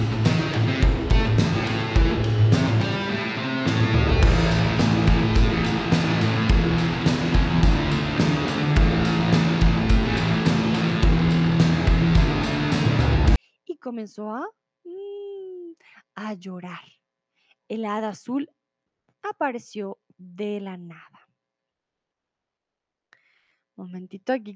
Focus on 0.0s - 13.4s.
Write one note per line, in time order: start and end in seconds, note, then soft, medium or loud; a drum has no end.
0.12 0.25 A2 medium
0.25 0.53 D#3 loud
0.25 0.54 D#4 loud
0.25 snare loud
0.25 ride loud
0.25 tambourine medium
0.53 0.67 A2 medium
0.53 ride medium
0.67 0.81 C3 loud
0.67 0.82 C4 loud
0.82 1.05 A2 medium
0.82 kick loud
0.82 ride loud
1.10 1.25 A3 medium
1.10 1.25 A4 loud
1.10 kick medium
1.10 ride medium
1.26 1.39 A2 medium
1.38 1.51 A2 medium
1.38 snare loud
1.38 ride loud
1.38 tambourine loud
1.53 1.95 A2 medium
1.53 1.96 A3 loud
1.67 ride medium
1.96 2.10 E3 medium
1.96 2.10 E4 loud
1.96 kick loud
1.96 ride loud
2.12 2.34 A2 medium
2.24 ride medium
2.39 2.53 A2 medium
2.52 2.66 C3 loud
2.52 2.67 C4 loud
2.52 snare loud
2.52 ride loud
2.52 tambourine medium
2.68 2.82 A2 medium
2.80 3.08 G3 medium
2.80 3.09 G4 loud
2.80 ride medium
3.10 3.37 A2 loud
3.10 3.38 A3 loud
3.37 3.65 C3 medium
3.37 3.66 C4 loud
3.66 4.08 A2 loud
3.66 4.07 A3 loud
3.66 snare medium
3.80 high tom medium
3.94 mid tom loud
4.08 4.22 A3 loud
4.08 4.22 A4 loud
4.08 floor tom loud
4.22 4.78 A2 medium
4.22 4.67 E3 loud
4.22 4.63 A3 loud
4.22 kick loud
4.22 crash loud
4.51 ride medium
4.51 tambourine medium
4.65 4.79 E3 medium
4.65 4.81 A3 medium
4.79 5.05 A2 medium
4.79 5.07 E3 loud
4.79 5.08 A3 loud
4.79 snare loud
4.79 ride loud
4.79 tambourine medium
5.06 5.50 A2 medium
5.06 5.21 E3 medium
5.06 5.20 A3 medium
5.06 kick medium
5.06 ride medium
5.06 tambourine soft
5.21 muted distorted electric guitar stroke medium
5.35 kick loud
5.35 ride loud
5.35 tambourine medium
5.49 5.64 E3 medium
5.49 5.65 A3 medium
5.63 5.90 A2 medium
5.63 5.79 E3 medium
5.63 5.76 A3 medium
5.63 ride medium
5.63 tambourine medium
5.78 5.92 E3 medium
5.78 5.93 A3 medium
5.91 6.19 A2 loud
5.91 6.20 E3 loud
5.91 6.22 A3 loud
5.91 snare loud
5.91 ride loud
5.91 tambourine medium
6.20 6.48 A2 medium
6.20 6.34 E3 medium
6.20 6.34 A3 medium
6.20 ride medium
6.20 tambourine medium
6.35 muted distorted electric guitar stroke medium
6.49 7.03 E2 medium
6.49 6.93 B2 loud
6.49 6.90 E3 loud
6.49 kick loud
6.49 ride loud
6.78 ride medium
6.78 tambourine medium
6.91 7.05 B2 medium
6.91 7.07 E3 medium
7.05 7.32 E2 medium
7.05 7.34 B2 loud
7.05 7.35 E3 loud
7.05 snare loud
7.05 ride loud
7.05 tambourine medium
7.33 7.61 E2 medium
7.33 7.48 B2 medium
7.33 7.47 E3 medium
7.33 kick medium
7.33 ride medium
7.33 tambourine soft
7.48 muted distorted electric guitar stroke medium
7.61 7.88 D3 loud
7.61 7.76 A3 medium
7.61 7.73 D4 loud
7.61 kick loud
7.61 ride loud
7.61 tambourine medium
7.74 7.90 A3 medium
7.74 7.91 D4 medium
7.89 8.16 D3 medium
7.89 8.05 A3 medium
7.89 8.02 D4 medium
7.89 ride medium
7.89 tambourine medium
8.03 8.18 A3 medium
8.03 8.19 D4 medium
8.17 8.45 D3 loud
8.17 8.47 A3 loud
8.17 8.49 D4 loud
8.17 snare loud
8.17 ride loud
8.17 tambourine loud
8.46 8.74 D3 medium
8.46 8.62 A3 medium
8.46 8.61 D4 medium
8.46 ride medium
8.46 tambourine medium
8.63 muted distorted electric guitar stroke medium
8.76 9.33 A2 medium
8.76 9.22 E3 medium
8.76 9.18 A3 loud
8.76 kick loud
8.76 ride loud
9.05 ride medium
9.05 tambourine medium
9.19 9.34 E3 medium
9.19 9.36 A3 medium
9.32 9.61 A2 medium
9.32 9.63 E3 medium
9.32 snare loud
9.32 ride loud
9.32 tambourine loud
9.37 9.64 A3 loud
9.61 10.04 A2 medium
9.61 9.77 E3 medium
9.61 kick medium
9.61 ride medium
9.61 tambourine soft
9.65 9.76 A3 medium
9.77 muted distorted electric guitar stroke medium
9.89 kick loud
9.89 ride loud
9.89 tambourine medium
10.04 10.18 E3 medium
10.04 10.20 A3 medium
10.17 10.45 A2 medium
10.17 10.33 E3 medium
10.17 ride medium
10.17 tambourine medium
10.21 10.30 A3 medium
10.31 10.47 E3 medium
10.31 10.48 A3 medium
10.46 10.74 A2 loud
10.46 10.75 E3 loud
10.46 10.77 A3 loud
10.46 snare loud
10.46 ride loud
10.46 tambourine loud
10.74 11.01 A2 medium
10.74 10.89 E3 medium
10.74 10.88 A3 medium
10.74 ride medium
10.74 tambourine medium
10.90 muted distorted electric guitar stroke medium
11.02 11.58 E2 medium
11.02 11.47 B2 loud
11.02 11.44 E3 medium
11.02 kick loud
11.02 ride loud
11.31 ride medium
11.31 tambourine medium
11.45 11.60 B2 medium
11.45 11.61 E3 medium
11.59 11.87 E2 medium
11.59 11.88 B2 loud
11.59 11.90 E3 loud
11.59 snare loud
11.59 ride loud
11.59 tambourine medium
11.87 12.14 E2 medium
11.87 12.01 B2 medium
11.87 12.00 E3 medium
11.87 kick medium
11.87 ride medium
11.87 tambourine soft
12.02 muted distorted electric guitar stroke medium
12.15 12.41 D3 medium
12.15 12.30 A3 medium
12.15 12.27 D4 loud
12.15 kick loud
12.15 ride loud
12.15 tambourine medium
12.28 12.43 A3 medium
12.28 12.45 D4 medium
12.42 12.69 D3 medium
12.42 12.58 A3 medium
12.42 12.55 D4 medium
12.42 ride medium
12.42 tambourine medium
12.56 12.71 A3 medium
12.56 12.72 D4 medium
12.71 12.97 D3 loud
12.71 12.99 A3 loud
12.71 13.00 D4 loud
12.71 snare medium
12.71 tambourine medium
12.85 high tom medium
12.98 13.26 D3 medium
12.98 13.12 A3 medium
12.98 13.12 D4 medium
12.98 mid tom medium
12.98 tambourine medium
13.13 muted distorted electric guitar stroke medium
13.13 floor tom medium
13.26 13.36 A2 loud
13.26 13.36 E3 loud
13.26 13.36 A3 loud
13.26 kick loud
13.26 crash loud